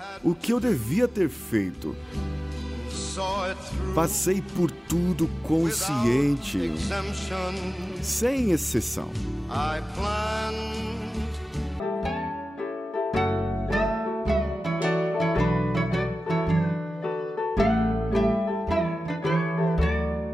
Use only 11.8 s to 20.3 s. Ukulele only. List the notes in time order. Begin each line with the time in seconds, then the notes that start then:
11.82 E4 G4 A4
12.57 E4 G4 A4 C#5
12.93 E4 G4 A4
13.13 E4 F#4 A4 C#5
13.68 E4 F#4 A4 C#5
14.04 E4 F#4 A4
14.79 E4 F#4 A4 C#5
15.14 E4 F#4 A4
15.35 F#4 A4 B4 D5
15.90 F#4 A4 B4 D5
16.26 F#4 A4 B4
17.02 F#4 A4 B4 D5
17.37 F#4 A4 B4
17.57 E4 G4 A4 C#5
18.11 E4 G4 A4 C#5
18.47 E4 G4 A4
19.22 E4 G4 A4 C#5
19.57 E4 G4 A4
19.78 F#4 A4 D5